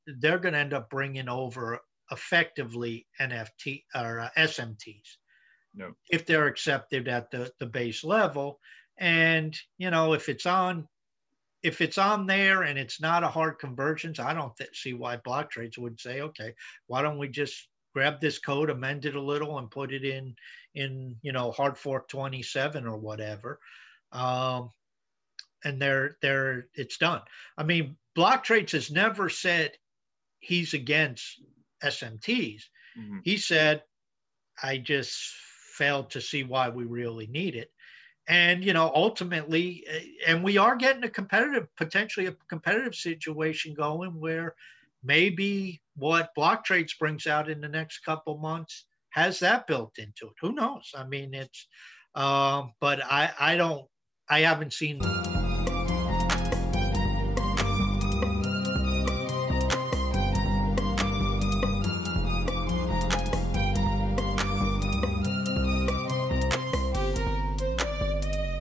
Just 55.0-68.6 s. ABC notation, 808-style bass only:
X:1
M:4/4
L:1/16
Q:1/4=141
K:Gphr
V:1 name="808-style bass" clef=bass
z3 F,,,4- F,,, C,,2 F,,,4 F,,,2 | G,,,2 G,,, G,,,6- G,,, G,,,3 D,,3 | z3 C,,4 z3 C,,2 z2 C,,2 | G,,,2 G,,, G,,,4 B,,,3/2 G,,,3/2 G,,,4 F,,, G,,, |
z3 F,,,4- F,,, C,,2 F,,,4 F,,,2 | G,,,2 G,,, G,,,6- G,,, G,,,3 D,,3 | z3 C,,4 z3 C,,2 z2 C,,2 | G,,,2 G,,, G,,,4 B,,,3/2 G,,,3/2 G,,,4 F,,, G,,, |]